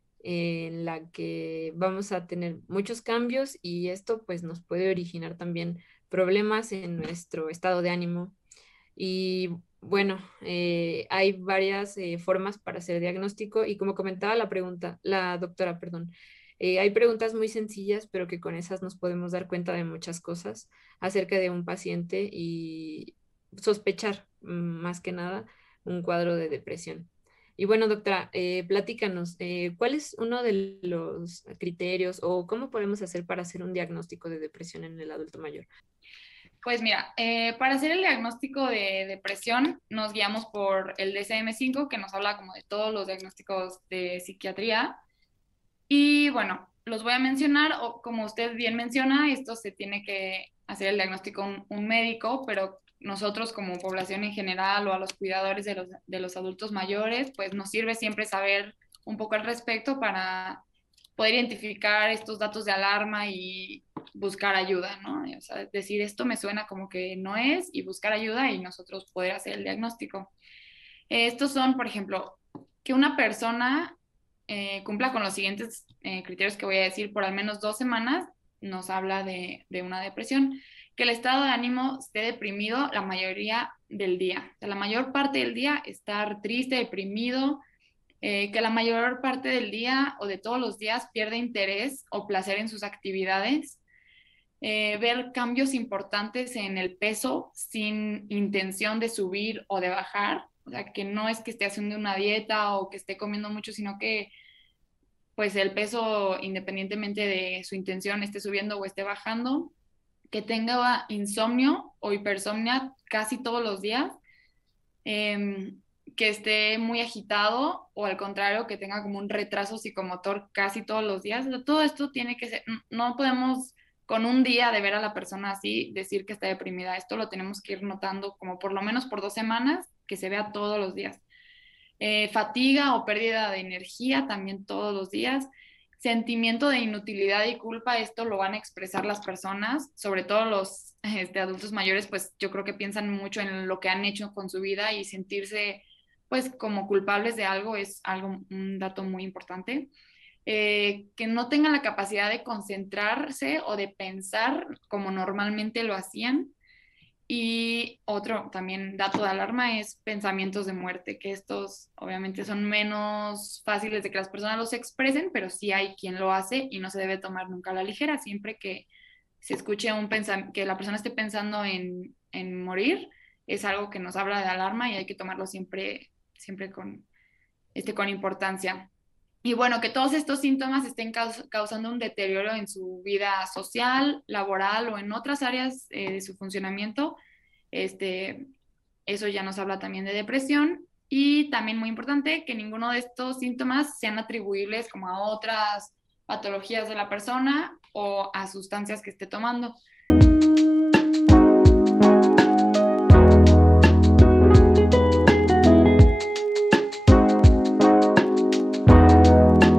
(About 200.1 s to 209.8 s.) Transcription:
Already playing: synth keys E2 F#3 G#3 B3 D#4 F#4
200.10 clean electric guitar D#4
200.21 kick, shaker
200.41 shaker
200.57 closed hi-hat, shaker
200.93 cross-stick, shaker
201.13 shaker
201.28 synth keys G#3 C4 D#4, kick, closed hi-hat, shaker
201.33 synth keys F#4
201.65 kick, shaker
201.86 shaker
202.01 synth keys G#3 C4 D#4 G#5, closed hi-hat, shaker
202.05 synth keys F#4
202.23 shaker
202.38 synth keys F#5, cross-stick, shaker
202.58 shaker
202.74 synth keys D#5, closed hi-hat, shaker
203.09 synth keys E2 G#3 B3 D#4, kick, shaker
203.14 synth keys F#4
203.31 shaker
203.46 closed hi-hat, shaker
203.82 cross-stick, shaker
204.03 shaker
204.18 synth keys E2 G#3 B3 D#4 F#4, clean electric guitar F#4, kick, closed hi-hat, shaker
204.39 synth keys E2 G#3 B3 D#4
204.44 synth keys G4
204.50 synth keys G#4
204.54 kick, shaker
204.75 clean electric guitar G#4, shaker
204.92 clean electric guitar B4, closed hi-hat, shaker
205.12 shaker
205.27 clean electric guitar G#4, cross-stick, shaker
205.48 clean electric guitar F#4, shaker
205.63 synth keys E2 G#3 B3 D#4, clean electric guitar E4, closed hi-hat, shaker
205.67 synth keys G#4
205.86 clean electric guitar G#4
205.99 kick, shaker
206.20 shaker
206.36 closed hi-hat, shaker
206.56 shaker
206.72 cross-stick, shaker
206.92 shaker
207.08 synth keys G#3 C4 D#4 F#4, kick, closed hi-hat, shaker
207.29 shaker
207.44 kick, shaker
207.65 shaker
207.80 synth keys G#3 C4 D#4, closed hi-hat, shaker
207.84 synth keys F#4
208.02 shaker
208.17 cross-stick, shaker
208.37 shaker
208.53 closed hi-hat, shaker
208.73 shaker
208.87 synth keys E2 G#3 B3 D#4, kick, shaker
208.91 synth keys F#4
209.09 shaker
209.25 closed hi-hat, shaker
209.61 cross-stick, shaker

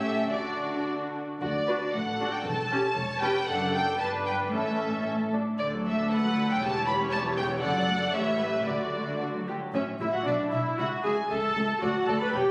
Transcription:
Already playing: double bass section A1, cello section A2, violin section C#4 G4 E5
0.04 viola section A4
0.29 double bass section D2, cello section D3, violin section D4 F#4 D5, viola section F#4
1.41 double bass section D2, cello section D3, violin section F#4 D5
1.67 viola section D4 F#4, violin section B4
1.93 double bass section A1, cello section A2, violin section A4 F#5
2.20 viola section D4 F#4
2.33 violin section G5
2.45 double bass section E1, cello section E2, violin section A5
2.72 viola section C#4 G4
2.96 double bass section E1, cello section E2, violin section C#5
3.21 viola section C#4 G4, violin section B4 G5
3.47 double bass section F#1, cello section F#2, viola section D4 A4, violin section A4 F#5
3.73 violin section G5
3.98 double bass section G1, cello section G2, viola section D4 B4, violin section B4 A5
4.26 violin section G5
4.50 double bass section A1, cello section A2, viola section C#4 A4, violin section A4 E5
5.05 viola section C#4
5.33 viola section D4
5.59 cello section D2, double bass section D2, viola section D3 A4, violin section D5
5.74 viola section F#3
5.86 viola section A3, violin section E5
6.00 viola section D4
6.11 viola section A3, violin section B4 F#5
6.24 viola section F#3
6.37 viola section D3
6.49 viola section F#3, violin section G5
6.61 double bass section E1, cello section E2, viola section C#3 G4, violin section C#5 A5
6.74 viola section E3
6.86 viola section G3, violin section B5
6.99 viola section C#4
7.11 viola section G3, violin section A5
7.23 viola section E3
7.36 viola section C#3, violin section G5
7.49 viola section E3
7.60 double bass section F#1, cello section F#2, viola section D3 A4, violin section D5 F#5
7.73 viola section F#3
7.87 viola section A3
8.00 viola section D4
8.13 double bass section A1, cello section A2, viola section E3 G4, violin section C#5 E5
8.26 viola section G3
8.38 viola section A3, violin section B4
8.52 viola section C#4
8.65 double bass section D2, cello section D3, viola section D3 F#4, violin section F#4 D5
8.80 viola section F#3
8.95 viola section A3
9.08 viola section D4
9.21 viola section A3, violin section F#4
9.34 viola section F#3
9.48 viola section D3, violin section G4
9.61 viola section F#3
9.73 double bass section A1, cello section A2, viola section C#4, violin section C#5 E5
9.99 double bass section A1, cello section A2, viola section E4, violin section E5
10.14 viola section F#4, violin section F#5
10.25 double bass section B1, cello section B2, viola section D4, violin section D5 E5
10.51 double bass section B1, cello section B2, viola section E4, violin section E5
10.77 double bass section C#2, cello section C#2, viola section F#4, violin section E5 F#5
11.03 double bass section C#2, cello section C#2, viola section G#4, violin section E5 G#5
11.29 double bass section C#2, cello section C#2, viola section A4, violin section E5 A5
11.56 cello section C#2, double bass section C#2, violin section E5
11.81 double bass section D2, cello section D2, viola section F#4, violin section D5 F#5
12.06 double bass section D2, cello section D2, viola section A4, violin section D5 A5
12.20 viola section B4, violin section B5
12.33 double bass section E1, cello section E2, viola section G4, violin section C#5 G5

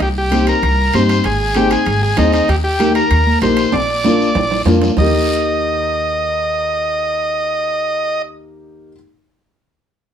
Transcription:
0.00 upright bass C2, transistor combo organ G4, high timbale, long guiro
0.18 transistor combo organ G4
0.31 upright piano C4 D#4 G4, high conga, high timbale, short guiro
0.46 transistor combo organ A#4, high timbale, short guiro
0.62 upright bass C2, high timbale, long guiro
0.93 upright bass G2, upright piano C4 D#4 G4, transistor combo organ C5, high conga, high timbale, short guiro
1.09 high timbale, short guiro
1.24 upright bass G#1, transistor combo organ G#4, high timbale, long guiro
1.55 upright piano C4 D#4 G#4, transistor combo organ G4, high conga, high timbale, short guiro
1.71 transistor combo organ G#4, high timbale, short guiro
1.86 upright bass G#1, high timbale, long guiro
2.03 transistor combo organ G#4
2.17 upright bass D#2, upright piano C4 D#4 G#4, transistor combo organ D#4, high conga, high timbale, low timbale, short guiro
2.32 transistor combo organ D#4, high timbale, short guiro
2.48 upright bass D#2, transistor combo organ G4, high timbale, long guiro
2.64 transistor combo organ G4
2.79 upright piano A#3 D#4 G4, high conga, high timbale, short guiro
2.95 transistor combo organ A#4, high timbale, short guiro
3.10 upright bass D#2, high timbale, long guiro
3.27 high conga
3.42 upright bass A#1, upright piano A#3 D#4 G4, transistor combo organ C5, high conga, high timbale, low timbale, short guiro
3.57 high timbale, short guiro
3.72 upright bass A#1, transistor combo organ D5, high timbale, long guiro
4.04 upright piano A#3 D4 F4, high conga, low timbale, short guiro
4.20 short guiro
4.35 upright bass A#1, low timbale, long guiro
4.51 low timbale
4.65 upright bass F2, upright piano A#3 D4 F4, high conga, low timbale, short guiro
4.82 low timbale, short guiro
4.97 upright bass D#2, upright piano A#3 D#4, transistor combo organ D#5, low conga, low timbale, long guiro
5.01 upright piano G4

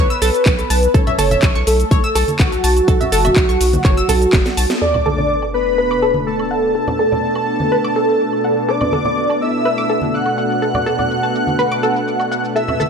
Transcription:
Already playing: analog synth lead B4
0.10 synth pluck E6, closed hi-hat
0.22 analog synth bass B1, synth pluck A4, open hi-hat, shaker
0.34 closed hi-hat, shaker
0.46 analog synth bass B1, kick, clap, closed hi-hat, shaker
0.58 closed hi-hat, high woodblock, shaker
0.70 analog synth bass B1, synth pluck A5, open hi-hat, shaker
0.83 closed hi-hat, shaker
0.94 analog synth bass B1, synth pluck A4, analog synth lead C#5, kick, closed hi-hat, shaker
1.07 synth pluck E5, closed hi-hat, low conga, high woodblock
1.18 analog synth bass F#1, synth pluck A4, open hi-hat, high conga, shaker
1.31 synth pluck E5, closed hi-hat, high conga, low conga, shaker
1.42 analog synth bass B1, kick, clap, closed hi-hat, shaker
1.55 analog synth bass B1, synth pluck C#6, closed hi-hat
1.67 analog synth bass B1, analog synth lead A4, open hi-hat, high woodblock, shaker
1.80 closed hi-hat, shaker
1.91 analog synth bass B1, synth pluck C#5, kick, closed hi-hat, shaker
2.04 synth pluck E6, closed hi-hat
2.15 analog synth bass B1, synth pluck A4, open hi-hat, high woodblock, shaker
2.28 closed hi-hat, high conga, shaker
2.39 analog synth bass B1, analog synth lead F#4, kick, clap, closed hi-hat, shaker
2.52 closed hi-hat, shaker
2.64 analog synth bass B1, synth pluck A5, open hi-hat, shaker
2.77 closed hi-hat, high woodblock, shaker
2.88 analog synth bass B1, synth pluck A4, kick, closed hi-hat, shaker
3.01 synth pluck E5, closed hi-hat, low conga, shaker
3.12 analog synth bass F#1, synth pluck A4, open hi-hat, shaker
3.25 synth pluck E5, closed hi-hat, high conga, low conga, high woodblock, shaker
3.36 analog synth bass B1, kick, clap, closed hi-hat, shaker
3.49 analog synth bass B1, synth pluck C#6, closed hi-hat, shaker
3.61 analog synth bass B1, open hi-hat, shaker
3.73 closed hi-hat, high conga, shaker
3.84 analog synth bass F#1, synth pluck C#5, kick, cross-stick, clap, closed hi-hat, high woodblock, shaker
3.97 synth pluck E6, closed hi-hat, shaker
4.09 analog synth bass B1, synth pluck A4, open hi-hat, low conga, shaker
4.22 closed hi-hat, shaker
4.33 analog synth bass F#1, kick, snare, clap, closed hi-hat, high woodblock, shaker
4.46 snare, closed hi-hat, shaker
4.57 analog synth bass B1, synth pluck A5, open hi-hat, shaker
4.70 snare, shaker
4.82 analog synth pad B2 A3 B3 D4 A4, synth pluck A4, analog synth lead D5, supersaw synth D6, sub drop, shaker
4.94 synth pluck D5, low conga, high woodblock
5.06 synth pluck A4, high conga
5.18 synth pluck D5, high conga, low conga
5.30 shaker
5.42 synth pluck A5, high woodblock
5.54 analog synth lead B4, supersaw synth B5
5.78 synth pluck B4
5.91 synth pluck D6, high woodblock
6.02 synth pluck A4
6.14 high conga
6.27 analog synth lead A4, supersaw synth A5
6.39 high woodblock
6.51 synth pluck F#5
6.75 synth pluck A4
6.88 synth pluck D5, low conga, high woodblock
6.99 synth pluck A4
7.12 synth pluck D5, low conga
7.35 synth pluck A5, high woodblock
7.48 shaker
7.60 high conga
7.72 synth pluck B4
7.84 synth pluck D6, high woodblock
7.96 synth pluck A4, shaker
8.33 high woodblock, shaker
8.44 synth pluck F#5, shaker
8.58 shaker
8.68 synth pluck A4, analog synth lead D5, supersaw synth D6, shaker
8.81 synth pluck D5, low conga, high woodblock
8.92 synth pluck A4, high conga, shaker
9.05 synth pluck D5, high conga, low conga, shaker
9.17 shaker
9.30 synth pluck A5, high woodblock
9.41 analog synth lead E5, supersaw synth E6, shaker
9.54 shaker
9.65 synth pluck B4, shaker
9.78 synth pluck D6, high woodblock
9.90 synth pluck A4, shaker
10.02 high conga, shaker
10.14 analog synth lead F#5, supersaw synth F#6, shaker
10.26 high woodblock, shaker
10.38 synth pluck F#5, shaker
10.51 shaker
10.62 synth pluck A4, shaker
10.75 synth pluck D5, low conga, high woodblock
10.86 synth pluck A4, shaker
10.99 synth pluck D5, low conga, shaker
11.11 shaker
11.23 synth pluck A5, high woodblock, shaker
11.35 shaker
11.47 high conga, shaker
11.59 synth pluck B4, shaker
11.72 synth pluck D6, high woodblock
11.83 synth pluck A4, shaker
11.96 shaker
12.08 shaker
12.20 high woodblock, shaker
12.32 synth pluck F#5, shaker
12.45 shaker
12.56 analog synth pad B3 E4, synth pluck A4, analog synth lead E5, supersaw synth E6, shaker
12.68 synth pluck E5, low conga, high woodblock
12.80 synth pluck A4, high conga, shaker

